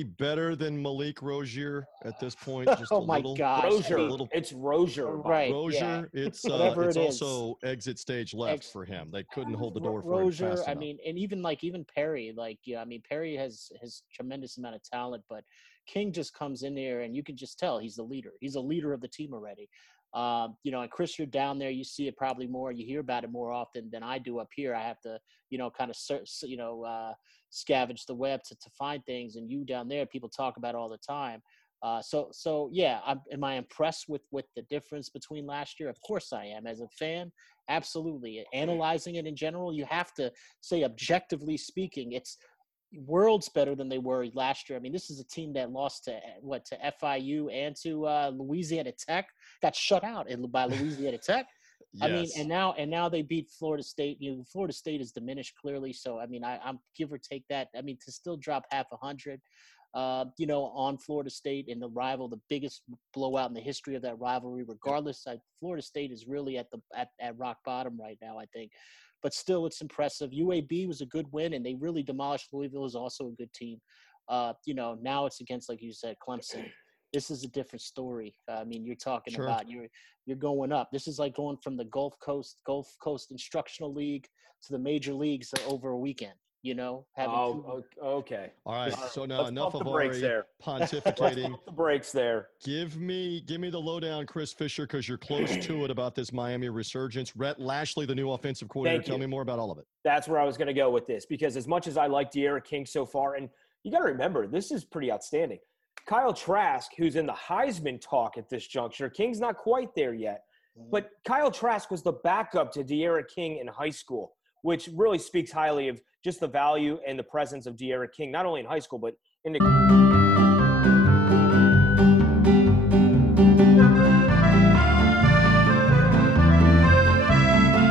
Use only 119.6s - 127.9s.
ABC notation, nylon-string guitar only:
X:1
M:9/8
L:1/8
Q:3/8=87
K:G
V:1 name="Nylon-string guitar"
z [G,CEG] z [G,CEG] z [G,CEG] z [G,CEG] [G,CEG] | z [G,B,DG] z [G,B,DG] z [G,B,DG] z [G,B,DG] [G,B,DG] | [K:C] z [G,CEG] z [G,CEG] z [A,DFA] z [A,DFA] [A,DFA] | z [A,CEA] z [A,CEA] z [A,CFA] z [A,CFA] [A,CFA] |]